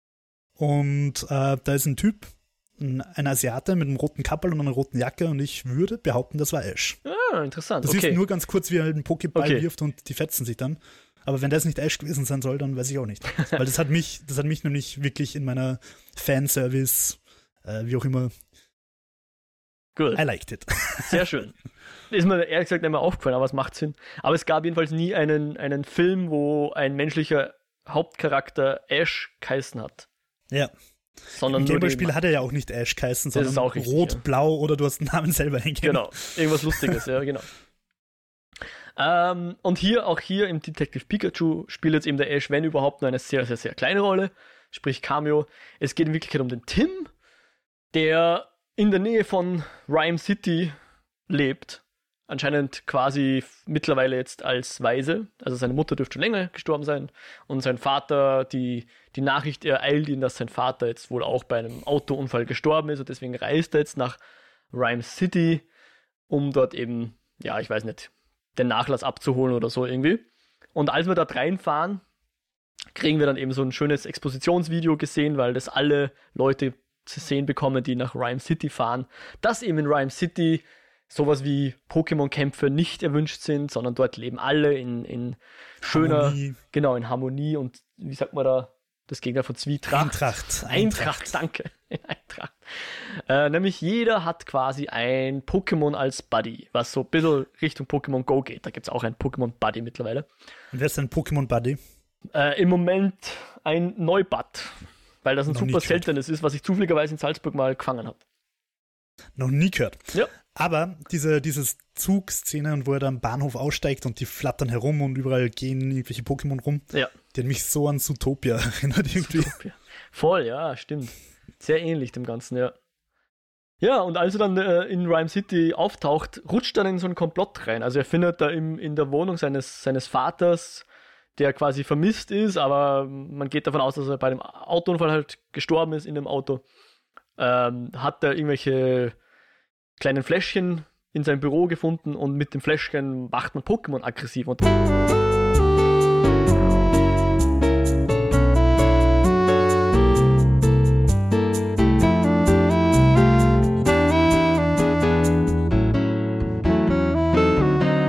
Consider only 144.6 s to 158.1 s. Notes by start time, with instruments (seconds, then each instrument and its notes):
144.61 upright bass G1, nylon-string guitar G3 B3 F#4 A4, tenor saxophone E4, shaker
144.86 tenor saxophone D4, shaker
145.08 upright bass G1, nylon-string guitar B3 F#4 A4, shaker
145.13 tenor saxophone A4
145.32 shaker
145.54 upright bass D2, nylon-string guitar D3, shaker
145.59 tenor saxophone G4
145.77 nylon-string guitar B3 A4, shaker
146.01 shaker
146.24 upright bass G1, nylon-string guitar C#4 E4 A#4, shaker
146.28 tenor saxophone F#4
146.47 upright bass F#1, nylon-string guitar F#3, shaker
146.51 tenor saxophone E4
146.70 shaker
146.93 upright bass F#1, nylon-string guitar C#4 E4 A#4, shaker
147.17 shaker
147.39 upright bass C#2, nylon-string guitar C#3, shaker
147.61 nylon-string guitar C#4 E4 A#4, shaker
147.86 shaker
148.08 upright bass A#1, nylon-string guitar D4 A4 C#5, shaker
148.31 upright bass B1, nylon-string guitar B3, tenor saxophone C#4, shaker
148.55 tenor saxophone E4, shaker
148.77 upright bass B1, nylon-string guitar D4 A4 C#5, shaker
149.01 shaker
149.24 upright bass F#2, nylon-string guitar F#3, tenor saxophone F#4, shaker
149.47 nylon-string guitar D4 A4 C#5, shaker
149.70 shaker
149.93 upright bass B1, nylon-string guitar A#3 E4 A4, tenor saxophone G4, shaker
150.16 upright bass C2, nylon-string guitar C3, shaker
150.39 shaker
150.62 upright bass C2, nylon-string guitar A#3 E4 A4, shaker
150.85 shaker
151.08 upright bass G2, nylon-string guitar G3, shaker
151.31 nylon-string guitar A#3 E4 A4, shaker
151.54 shaker
151.77 upright bass C2, nylon-string guitar A3 E4 G4, shaker
152.00 upright bass F2, nylon-string guitar F3, tenor saxophone E4, shaker
152.23 tenor saxophone D4, shaker
152.46 upright bass F2, nylon-string guitar A3 E4 G4, shaker
152.70 tenor saxophone E4, shaker
152.93 upright bass C2, nylon-string guitar C3, shaker
153.15 nylon-string guitar A3 G4, tenor saxophone F4, shaker
153.39 shaker
153.62 upright bass F2, shaker
153.85 upright bass E2, nylon-string guitar E3 B3 D4 G4, tenor saxophone D4, shaker
154.08 tenor saxophone E4, shaker
154.31 upright bass E2, nylon-string guitar B3 D4 G4, shaker
154.54 tenor saxophone D4, shaker
154.78 upright bass E2, nylon-string guitar E3 B3 D4 G#4, shaker
155.00 nylon-string guitar B3 D4 G#4, shaker
155.24 shaker
155.47 upright bass E2, shaker
155.71 upright bass A1, nylon-string guitar A2 F#3 C#4 E4
155.94 nylon-string guitar F#3 C#4 E4
156.40 upright bass E2
156.64 upright bass E2, nylon-string guitar E3 F#3 C#4 E4
156.69 tenor saxophone A3
156.87 upright bass E2, tenor saxophone C#4
157.15 tenor saxophone E4
157.33 nylon-string guitar F#3 C4 D#4, tenor saxophone A4
157.56 upright bass D2, nylon-string guitar D3
157.62 tenor saxophone F#4
157.80 nylon-string guitar F#3 C4 D#4, tenor saxophone D#4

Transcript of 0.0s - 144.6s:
Und äh, da ist ein Typ, ein, Asiate mit einem roten Kappel und einer roten Jacke und ich würde behaupten, das war Ash. Ah, interessant. Das okay. ist nur ganz kurz, wie er halt einen Pokéball okay. wirft und die fetzen sich dann. Aber wenn das nicht Ash gewesen sein soll, dann weiß ich auch nicht. Weil das hat mich, das hat mich nämlich wirklich in meiner Fanservice, äh, wie auch immer, Good. I liked it. Sehr schön. Ist mir ehrlich gesagt nicht mehr aufgefallen, aber es macht Sinn. Aber es gab jedenfalls nie einen, einen Film, wo ein menschlicher Hauptcharakter Ash geheißen hat. Ja. Sondern Im Gameboy-Spiel hat er ja auch nicht Ash geheißen, sondern auch richtig, Rot, ja. Blau oder du hast den Namen selber eingegeben. Genau, irgendwas Lustiges, ja, genau. Ähm, und hier, auch hier im Detective Pikachu spielt jetzt eben der Ash, wenn überhaupt, nur eine sehr, sehr, sehr kleine Rolle, sprich Cameo. Es geht in Wirklichkeit um den Tim, der in der Nähe von Rhyme City lebt. Anscheinend quasi mittlerweile jetzt als Waise. Also seine Mutter dürfte schon länger gestorben sein. Und sein Vater, die, die Nachricht ereilt ihn, dass sein Vater jetzt wohl auch bei einem Autounfall gestorben ist. Und deswegen reist er jetzt nach Rhyme City, um dort eben, ja, ich weiß nicht, den Nachlass abzuholen oder so irgendwie. Und als wir dort reinfahren, kriegen wir dann eben so ein schönes Expositionsvideo gesehen, weil das alle Leute zu sehen bekommen, die nach Rhyme City fahren, dass eben in Rhyme City sowas wie Pokémon-Kämpfe nicht erwünscht sind, sondern dort leben alle in, in schöner, Harmonie. genau, in Harmonie und wie sagt man da, das Gegner von Zwietracht? Eintracht. Eintracht, danke. Eintracht. Äh, nämlich jeder hat quasi ein Pokémon als Buddy, was so ein bisschen Richtung Pokémon Go geht. Da gibt's auch ein Pokémon Buddy mittlerweile. Und wer ist dein Pokémon-Buddy? Äh, Im Moment ein Neubad, weil das ein Noch super seltenes ist, was ich zufälligerweise in Salzburg mal gefangen habe. Noch nie gehört. Ja. Aber diese dieses Zugszene und wo er da am Bahnhof aussteigt und die flattern herum und überall gehen irgendwelche Pokémon rum, Ja, die hat mich so an Zootopia erinnert irgendwie. voll, ja, stimmt. Sehr ähnlich dem Ganzen, ja. Ja, und als er dann äh, in Rhyme City auftaucht, rutscht dann in so einen Komplott rein. Also er findet da im, in der Wohnung seines, seines Vaters, der quasi vermisst ist, aber man geht davon aus, dass er bei dem Autounfall halt gestorben ist in dem Auto. Ähm, hat er irgendwelche kleinen Fläschchen in seinem Büro gefunden und mit dem Fläschchen macht man Pokémon aggressiv und